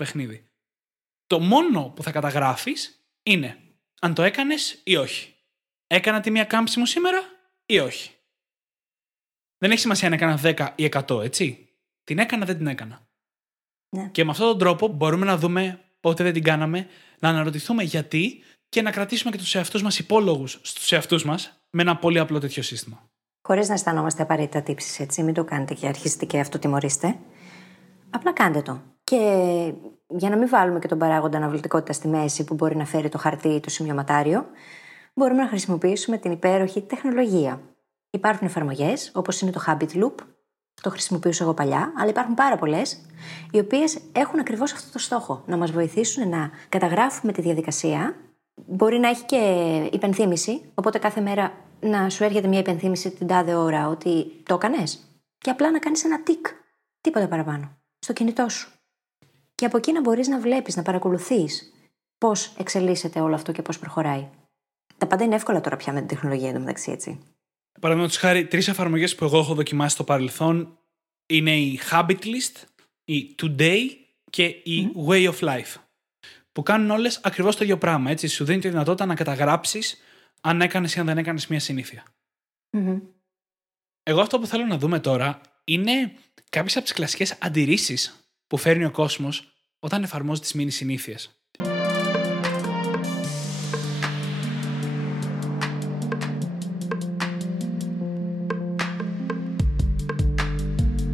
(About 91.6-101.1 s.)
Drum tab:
CC |--------------------------------|x-------------------------------|--------------------------------|--------------------------------|
HH |x---xxxxx---x---xxxxx---x---o---|x---x---x---x---x---x---x---x---|x-------x---x---x---x---x---x---|x---x---x---x---x---x---x---x---|
CP |----------------x---------------|----------------x---------------|----------------x-----------x---|----------------x---------------|
SD |----------r---------r-----r-----|----------r---------------------|--------------------------r-----|----------r---------------------|
BD |--------------------------------|--------------------------------|--------------------------------|--------------------------------|

CC |--------------------------------|--------------------------------|
HH |--------------------------------|x---x---x---x---x---x---x---x---|
CP |----------------x---------------|----------------x---------------|
SD |----------r---------r-----r-----|----------r---------------------|
BD |--------------------------------|o---o-------o-----------o-------|